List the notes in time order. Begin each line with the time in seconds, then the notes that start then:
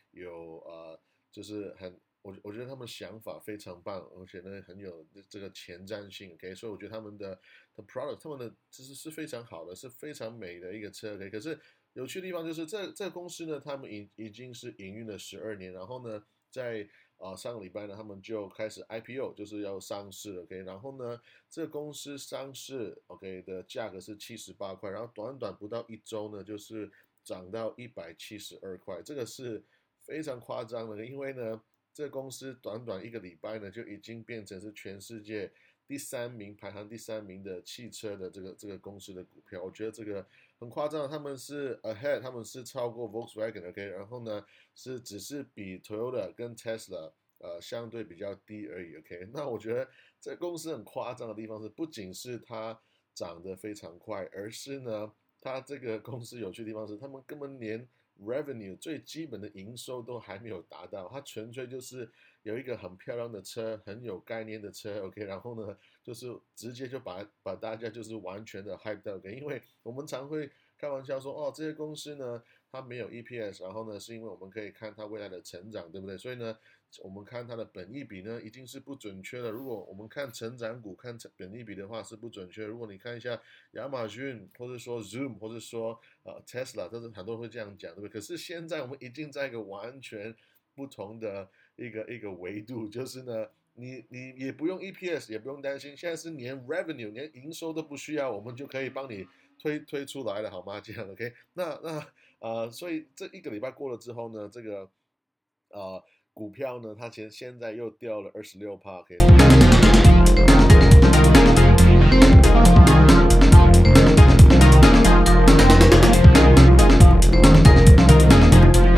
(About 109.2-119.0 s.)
Already playing: F3 G#3 D#4 F4 C5
109.29 C2, kick
109.39 D#3 D#4 F4 G#4, snare, closed hi-hat
109.50 snare, closed hi-hat
109.61 D#1 F3, snare, closed hi-hat
109.72 snare, closed hi-hat
109.83 F1 D#4 F4 G#4, snare, closed hi-hat
109.94 snare, closed hi-hat
110.04 F1 F3 A#4, kick, closed hi-hat
110.26 closed hi-hat
110.37 F1 C5
110.48 D#3, snare, closed hi-hat
110.59 snare
110.70 F1 D#4 F4 G#4 A#4, kick, closed hi-hat
110.81 A#4, snare
110.91 kick, closed hi-hat
111.02 C2 F3, snare
111.13 D#3 D#4 F4 A#4, closed hi-hat
111.24 closed hi-hat
111.35 D#1 A#3 D#4 F4 G#4, snare, closed hi-hat
111.46 snare
111.57 F1 F3 D#4 F4 G#4, closed hi-hat
111.78 F1 F3, closed hi-hat
112.00 D#3
112.11 F1 C4 C5
112.22 C5, snare, closed hi-hat
112.33 kick
112.43 F1 D#4 F4 G#4, closed hi-hat
112.54 A#3
112.65 F3, closed hi-hat
112.76 C2, kick
112.87 D#3 D#4 F4 G#4, closed hi-hat
113.09 D#1 F3, snare, closed hi-hat
113.30 F1, closed hi-hat
113.41 snare
113.52 F1 F3, kick, closed hi-hat
113.74 closed hi-hat
113.85 F1 C5
113.95 D#3, snare, closed hi-hat
114.07 snare
114.17 F1 D#4 F4 G#4, kick, closed hi-hat
114.29 snare
114.39 kick, closed hi-hat
114.50 C2 F3, snare
114.61 D#3 D#4 F4 A#4, closed hi-hat
114.72 closed hi-hat
114.83 D#1 A#3 D#4 F4 G#4, snare, closed hi-hat
114.94 snare
115.04 F1 F3 D#4 F4 G#4, closed hi-hat
115.26 F1 F3 A#4, closed hi-hat
115.48 D#3, snare, closed hi-hat
115.59 F1 C4 A#4, snare, closed hi-hat
115.70 A#4, snare, closed hi-hat
115.81 snare, closed hi-hat
115.92 F1 D#4 F4 G#4, snare, closed hi-hat
116.02 A#3, snare, closed hi-hat
116.13 F3, closed hi-hat, swell
116.24 C2, kick
116.35 D#3 D#4 F4 G#4, snare, closed hi-hat
116.57 C2 F3, snare, closed hi-hat
116.78 F1 D#4 F4 G#4, closed hi-hat
116.90 snare
117.00 F1 F3 C5, kick, closed hi-hat
117.11 high bongo
117.22 closed hi-hat
117.32 F1 C5, high bongo
117.43 D#3, snare, closed hi-hat
117.54 snare, high conga
117.65 F1 D#4 F4 G#4 A#4, kick, closed hi-hat, low conga
117.76 A#4, snare
117.87 kick, closed hi-hat
117.98 C2 F3, snare
118.09 D#3 D#4 F4 A#4, closed hi-hat, high conga, low conga
118.20 closed hi-hat
118.30 D#1 A#3 D#4 F4 G#4, snare, closed hi-hat, high bongo
118.42 snare
118.52 F1 F3 D#4 F4 G#4, closed hi-hat, low conga
118.62 high bongo, high conga
118.74 F1 F3, closed hi-hat
118.84 high bongo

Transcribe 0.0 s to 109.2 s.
有呃，就是很我我觉得他们想法非常棒，而且呢很有这个前瞻性。OK，所以我觉得他们的 的 product，他们的其实是非常好的，是非常美的一个车。OK，可是。有趣的地方就是这这个公司呢，他们已已经是营运了十二年，然后呢，在啊上个礼拜呢，他们就开始 IPO，就是要上市，OK，然后呢，这个公司上市，OK 的价格是七十八块，然后短短不到一周呢，就是 涨到一百七十二块，这个是非常夸张的，因为呢，这公司短短一个礼拜呢，就已经变成是全世界。第三名排行第三名的汽车的这个这个公司的股票，我觉得这个 很夸张，他们是 ahead，他们是超过 Volkswagen，OK，然后呢是只是比 Toyota 跟 Tesla 呃相对比较低而已，OK， 那我觉得 这公司很夸张的地方是，不仅是它涨得非常快，而是呢它这个公司有趣的地方是，他们根本连 revenue 最基本的营收都还没有达到，它纯粹就是 有一个很漂亮的车，很有概念的车，OK，然后呢，就是直接就把把大家就是完全的 hype 到，因为我们常会。开玩笑说哦，这些公司呢，它没有 EPS，然后呢，是因为我们可以看它未来的成长，对不对？所以呢，我们看它的本益比呢，一定是不准确的。如果我们看成长股看成本益比的话，是不准确。如果你看一下 亚马逊，或者说 Zoom，或者说呃 Tesla，这是很多人会这样讲，对不对？可是现在我们已经在一个完全不同的一个一个维度，就是呢。你你也不用 EPS，也不用担心，现在是连 revenue 连营收都不需要，我们就可以帮你 推推出来了，好吗？这样 OK？那那呃，所以这一个礼拜过了之后呢，这个 呃股票呢，它其实现在又掉了二十六帕，OK？